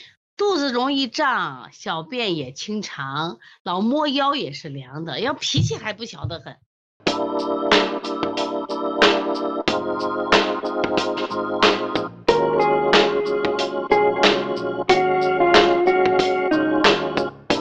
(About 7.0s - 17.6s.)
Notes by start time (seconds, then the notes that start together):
7.06 G3 A#3 D4 E4, kick, closed hi-hat
7.39 shaker
7.72 snare, clap, closed hi-hat
8.02 G3 A#3 D4 E4, closed hi-hat, shaker
8.23 kick
8.37 closed hi-hat
8.69 G3 A#3 D4 E4, shaker
9.02 snare, clap, closed hi-hat
9.35 shaker
9.68 F1 G#3 C4 D#4 F4, kick, closed hi-hat
10.00 shaker
10.33 snare, clap, closed hi-hat
10.63 G#3 C4 D#4 F4, shaker
10.84 F1, kick
10.97 kick, closed hi-hat
11.16 muted fingered electric bass stroke, snare
11.29 G#1 G#3 C4 D#4 F4, shaker
11.63 A#1, snare, clap, closed hi-hat
11.95 A#1, kick, shaker
12.27 D#2 F#3 G#3 C#4 F4 A#4, kick, closed hi-hat
12.59 G#4, shaker
12.93 snare, clap, closed hi-hat
13.23 D#2 F#3 G#3 C#4 F4, shaker
13.45 G#1, kick
13.59 closed hi-hat
13.78 muted fingered electric bass stroke
13.89 A#1 D#2 F#3 G#3 C#4 F4 G#4, shaker
14.23 C#2, snare, clap, closed hi-hat
14.57 A#1, shaker
14.87 D#2 F#3 G#3 C#4 F#4 F5, kick, closed hi-hat
15.22 shaker
15.40 F4
15.54 snare, clap, closed hi-hat
15.85 D#2 F#3 G#3 C#4 F#4 F5, shaker
16.06 A#1, kick
16.19 kick, closed hi-hat
16.39 muted fingered electric bass stroke
16.50 C#2 D#2 F#3 G#3 C#4 D#4 F4, shaker
16.84 D#2, snare, clap, closed hi-hat
17.17 C#2, kick, shaker
17.50 C2 G3 A#3 D4 E4, kick, closed hi-hat